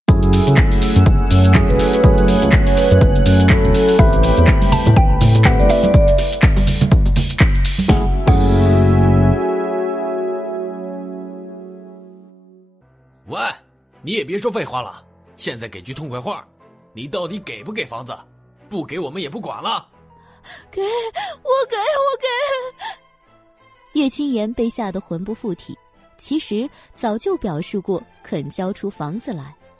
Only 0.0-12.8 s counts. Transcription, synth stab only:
0, 0, Header, 1, 2, 480
1, 0, Start_track
1, 0, Key_signature, 3, "minor"
1, 0, Tempo, 487805
1, 85, Time_signature, 4, 2, 24, 8
1, 12605, End_track
2, 0, Start_track
2, 0, Title_t, "Synth stab"
2, 0, Program_c, 0, 62
2, 79, Note_on_c, 0, 54, 79
2, 82, Note_on_c, 0, 57, 75
2, 85, Note_on_c, 0, 61, 74
2, 87, Note_on_c, 0, 64, 75
2, 90, Note_on_c, 0, 68, 86
2, 1498, Note_off_c, 0, 54, 0
2, 1499, Note_off_c, 0, 57, 0
2, 1500, Note_off_c, 0, 61, 0
2, 1502, Note_off_c, 0, 64, 0
2, 1503, Note_off_c, 0, 68, 0
2, 1522, Note_on_c, 0, 54, 83
2, 1523, Note_on_c, 0, 57, 72
2, 1525, Note_on_c, 0, 61, 72
2, 1526, Note_on_c, 0, 64, 72
2, 1528, Note_on_c, 0, 68, 94
2, 1979, Note_off_c, 0, 54, 0
2, 1980, Note_off_c, 0, 57, 0
2, 1980, Note_off_c, 0, 61, 0
2, 1981, Note_off_c, 0, 64, 0
2, 1982, Note_off_c, 0, 68, 0
2, 1999, Note_on_c, 0, 54, 81
2, 2002, Note_on_c, 0, 57, 74
2, 2005, Note_on_c, 0, 61, 76
2, 2008, Note_on_c, 0, 64, 74
2, 2010, Note_on_c, 0, 68, 90
2, 3418, Note_off_c, 0, 54, 0
2, 3419, Note_off_c, 0, 57, 0
2, 3420, Note_off_c, 0, 61, 0
2, 3422, Note_off_c, 0, 64, 0
2, 3423, Note_off_c, 0, 68, 0
2, 3442, Note_on_c, 0, 54, 78
2, 3444, Note_on_c, 0, 57, 75
2, 3445, Note_on_c, 0, 61, 72
2, 3447, Note_on_c, 0, 64, 73
2, 3448, Note_on_c, 0, 69, 90
2, 3899, Note_off_c, 0, 54, 0
2, 3900, Note_off_c, 0, 57, 0
2, 3901, Note_off_c, 0, 61, 0
2, 3901, Note_off_c, 0, 64, 0
2, 3902, Note_off_c, 0, 69, 0
2, 3920, Note_on_c, 0, 57, 79
2, 3923, Note_on_c, 0, 60, 73
2, 3925, Note_on_c, 0, 64, 70
2, 3928, Note_on_c, 0, 67, 73
2, 3931, Note_on_c, 0, 71, 94
2, 5338, Note_off_c, 0, 57, 0
2, 5339, Note_off_c, 0, 60, 0
2, 5341, Note_off_c, 0, 64, 0
2, 5342, Note_off_c, 0, 67, 0
2, 5344, Note_off_c, 0, 71, 0
2, 5362, Note_on_c, 0, 57, 84
2, 5364, Note_on_c, 0, 60, 72
2, 5365, Note_on_c, 0, 64, 71
2, 5366, Note_on_c, 0, 67, 74
2, 5368, Note_on_c, 0, 71, 90
2, 5819, Note_off_c, 0, 57, 0
2, 5820, Note_off_c, 0, 60, 0
2, 5821, Note_off_c, 0, 64, 0
2, 5821, Note_off_c, 0, 67, 0
2, 5822, Note_off_c, 0, 71, 0
2, 7757, Note_on_c, 0, 54, 87
2, 7761, Note_on_c, 0, 57, 83
2, 7765, Note_on_c, 0, 61, 79
2, 7769, Note_on_c, 0, 64, 76
2, 7773, Note_on_c, 0, 68, 96
2, 7908, Note_off_c, 0, 54, 0
2, 7910, Note_off_c, 0, 57, 0
2, 7912, Note_off_c, 0, 61, 0
2, 7915, Note_off_c, 0, 64, 0
2, 7917, Note_off_c, 0, 68, 0
2, 8135, Note_on_c, 0, 54, 92
2, 8139, Note_on_c, 0, 57, 82
2, 8143, Note_on_c, 0, 61, 83
2, 8147, Note_on_c, 0, 64, 84
2, 8151, Note_on_c, 0, 68, 98
2, 12068, Note_off_c, 0, 54, 0
2, 12072, Note_off_c, 0, 57, 0
2, 12076, Note_off_c, 0, 61, 0
2, 12081, Note_off_c, 0, 64, 0
2, 12085, Note_off_c, 0, 68, 0
2, 12605, End_track
0, 0, End_of_file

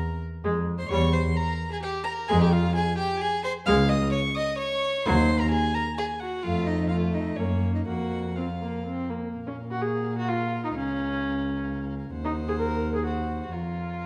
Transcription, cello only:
0, 0, Header, 1, 2, 480
1, 0, Start_track
1, 0, Key_signature, -4, "minor"
1, 0, Tempo, 462963
1, 929, Time_signature, 3, 2, 24, 8
1, 3804, Key_signature, -5, "minor"
1, 7170, Tempo, 485437
1, 9570, Tempo, 465839
1, 14430, End_track
2, 0, Start_track
2, 0, Title_t, "Cello"
2, 0, Program_c, 0, 42
2, 454, Note_on_c, 0, 41, 88
2, 851, Note_off_c, 0, 41, 0
2, 929, Note_on_c, 0, 40, 105
2, 1332, Note_off_c, 0, 40, 0
2, 2383, Note_on_c, 0, 41, 121
2, 2774, Note_off_c, 0, 41, 0
2, 3807, Note_on_c, 0, 37, 111
2, 4204, Note_off_c, 0, 37, 0
2, 5244, Note_on_c, 0, 39, 115
2, 5644, Note_off_c, 0, 39, 0
2, 6688, Note_on_c, 0, 41, 101
2, 7597, Note_off_c, 0, 41, 0
2, 7633, Note_on_c, 0, 42, 73
2, 8107, Note_off_c, 0, 42, 0
2, 8122, Note_on_c, 0, 41, 74
2, 9344, Note_off_c, 0, 41, 0
2, 9570, Note_on_c, 0, 46, 65
2, 10975, Note_off_c, 0, 46, 0
2, 11017, Note_on_c, 0, 37, 70
2, 12405, Note_off_c, 0, 37, 0
2, 12432, Note_on_c, 0, 39, 79
2, 13833, Note_off_c, 0, 39, 0
2, 13877, Note_on_c, 0, 41, 56
2, 14430, Note_off_c, 0, 41, 0
2, 14430, End_track
0, 0, End_of_file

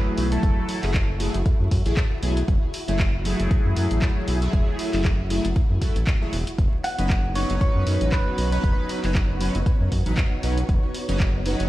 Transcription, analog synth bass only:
0, 0, Header, 1, 2, 480
1, 0, Start_track
1, 0, Tempo, 512821
1, 404, Time_signature, 4, 2, 24, 8
1, 10939, End_track
2, 0, Start_track
2, 0, Title_t, "Analog synth bass"
2, 0, Program_c, 0, 38
2, 164, Note_on_c, 0, 35, 98
2, 356, Note_off_c, 0, 35, 0
2, 404, Note_on_c, 0, 30, 93
2, 507, Note_off_c, 0, 30, 0
2, 779, Note_on_c, 0, 30, 94
2, 1210, Note_off_c, 0, 30, 0
2, 1258, Note_on_c, 0, 30, 104
2, 1340, Note_off_c, 0, 30, 0
2, 1498, Note_on_c, 0, 42, 85
2, 1580, Note_off_c, 0, 42, 0
2, 1603, Note_on_c, 0, 42, 81
2, 1707, Note_off_c, 0, 42, 0
2, 1738, Note_on_c, 0, 33, 101
2, 1820, Note_off_c, 0, 33, 0
2, 2084, Note_on_c, 0, 35, 100
2, 2276, Note_off_c, 0, 35, 0
2, 2324, Note_on_c, 0, 30, 99
2, 2428, Note_off_c, 0, 30, 0
2, 2698, Note_on_c, 0, 30, 93
2, 3129, Note_off_c, 0, 30, 0
2, 3178, Note_on_c, 0, 30, 103
2, 3260, Note_off_c, 0, 30, 0
2, 3418, Note_on_c, 0, 42, 86
2, 3500, Note_off_c, 0, 42, 0
2, 3524, Note_on_c, 0, 42, 82
2, 3628, Note_off_c, 0, 42, 0
2, 3658, Note_on_c, 0, 33, 103
2, 3740, Note_off_c, 0, 33, 0
2, 4004, Note_on_c, 0, 35, 101
2, 4196, Note_off_c, 0, 35, 0
2, 4243, Note_on_c, 0, 30, 97
2, 4347, Note_off_c, 0, 30, 0
2, 4618, Note_on_c, 0, 30, 90
2, 5049, Note_off_c, 0, 30, 0
2, 5098, Note_on_c, 0, 30, 101
2, 5180, Note_off_c, 0, 30, 0
2, 5338, Note_on_c, 0, 42, 84
2, 5420, Note_off_c, 0, 42, 0
2, 5578, Note_on_c, 0, 33, 98
2, 5660, Note_off_c, 0, 33, 0
2, 5924, Note_on_c, 0, 28, 101
2, 6028, Note_off_c, 0, 28, 0
2, 6163, Note_on_c, 0, 30, 94
2, 6267, Note_off_c, 0, 30, 0
2, 6538, Note_on_c, 0, 30, 89
2, 6969, Note_off_c, 0, 30, 0
2, 7018, Note_on_c, 0, 30, 105
2, 7100, Note_off_c, 0, 30, 0
2, 7258, Note_on_c, 0, 42, 85
2, 7340, Note_off_c, 0, 42, 0
2, 7364, Note_on_c, 0, 42, 80
2, 7468, Note_off_c, 0, 42, 0
2, 7498, Note_on_c, 0, 33, 107
2, 7580, Note_off_c, 0, 33, 0
2, 7844, Note_on_c, 0, 35, 99
2, 8036, Note_off_c, 0, 35, 0
2, 8083, Note_on_c, 0, 30, 96
2, 8187, Note_off_c, 0, 30, 0
2, 8458, Note_on_c, 0, 30, 93
2, 8889, Note_off_c, 0, 30, 0
2, 8938, Note_on_c, 0, 30, 103
2, 9020, Note_off_c, 0, 30, 0
2, 9179, Note_on_c, 0, 42, 87
2, 9260, Note_off_c, 0, 42, 0
2, 9284, Note_on_c, 0, 42, 81
2, 9388, Note_off_c, 0, 42, 0
2, 9418, Note_on_c, 0, 33, 102
2, 9500, Note_off_c, 0, 33, 0
2, 9764, Note_on_c, 0, 35, 101
2, 9956, Note_off_c, 0, 35, 0
2, 10004, Note_on_c, 0, 30, 99
2, 10108, Note_off_c, 0, 30, 0
2, 10378, Note_on_c, 0, 30, 93
2, 10809, Note_off_c, 0, 30, 0
2, 10858, Note_on_c, 0, 30, 106
2, 10939, Note_off_c, 0, 30, 0
2, 10939, End_track
0, 0, End_of_file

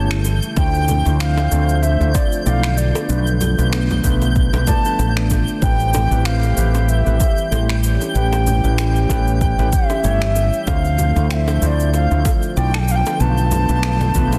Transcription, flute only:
0, 0, Header, 1, 2, 480
1, 0, Start_track
1, 0, Key_signature, 0, "minor"
1, 0, Tempo, 631579
1, 434, Time_signature, 4, 2, 24, 8
1, 10933, End_track
2, 0, Start_track
2, 0, Title_t, "Flute"
2, 0, Program_c, 0, 73
2, 0, Note_on_c, 0, 81, 100
2, 163, Note_off_c, 0, 81, 0
2, 434, Note_on_c, 0, 79, 112
2, 883, Note_off_c, 0, 79, 0
2, 910, Note_on_c, 0, 77, 98
2, 1385, Note_on_c, 0, 76, 93
2, 1397, Note_off_c, 0, 77, 0
2, 1626, Note_on_c, 0, 74, 85
2, 1637, Note_off_c, 0, 76, 0
2, 1864, Note_off_c, 0, 74, 0
2, 1868, Note_on_c, 0, 79, 89
2, 1893, Note_on_c, 0, 77, 97
2, 1900, Note_off_c, 0, 79, 0
2, 2110, Note_on_c, 0, 74, 78
2, 2121, Note_off_c, 0, 77, 0
2, 2592, Note_off_c, 0, 74, 0
2, 3550, Note_on_c, 0, 81, 108
2, 4002, Note_off_c, 0, 81, 0
2, 4274, Note_on_c, 0, 79, 108
2, 4754, Note_on_c, 0, 77, 99
2, 4765, Note_off_c, 0, 79, 0
2, 5238, Note_on_c, 0, 76, 82
2, 5250, Note_off_c, 0, 77, 0
2, 5956, Note_off_c, 0, 76, 0
2, 6190, Note_on_c, 0, 79, 98
2, 6641, Note_off_c, 0, 79, 0
2, 6671, Note_on_c, 0, 79, 91
2, 7392, Note_on_c, 0, 76, 99
2, 7403, Note_off_c, 0, 79, 0
2, 8112, Note_on_c, 0, 77, 99
2, 8123, Note_off_c, 0, 76, 0
2, 8586, Note_off_c, 0, 77, 0
2, 8591, Note_on_c, 0, 79, 85
2, 8618, Note_on_c, 0, 76, 93
2, 8626, Note_off_c, 0, 79, 0
2, 8831, Note_off_c, 0, 76, 0
2, 8831, Note_on_c, 0, 76, 78
2, 8868, Note_on_c, 0, 74, 84
2, 8875, Note_off_c, 0, 76, 0
2, 9072, Note_off_c, 0, 74, 0
2, 9076, Note_on_c, 0, 77, 100
2, 9334, Note_off_c, 0, 77, 0
2, 9556, Note_on_c, 0, 79, 118
2, 9685, Note_on_c, 0, 81, 108
2, 9693, Note_off_c, 0, 79, 0
2, 9720, Note_on_c, 0, 79, 118
2, 9728, Note_off_c, 0, 81, 0
2, 9814, Note_on_c, 0, 77, 108
2, 9822, Note_off_c, 0, 79, 0
2, 9850, Note_on_c, 0, 79, 118
2, 9857, Note_off_c, 0, 77, 0
2, 10035, Note_on_c, 0, 81, 114
2, 10046, Note_off_c, 0, 79, 0
2, 10933, Note_off_c, 0, 81, 0
2, 10933, End_track
0, 0, End_of_file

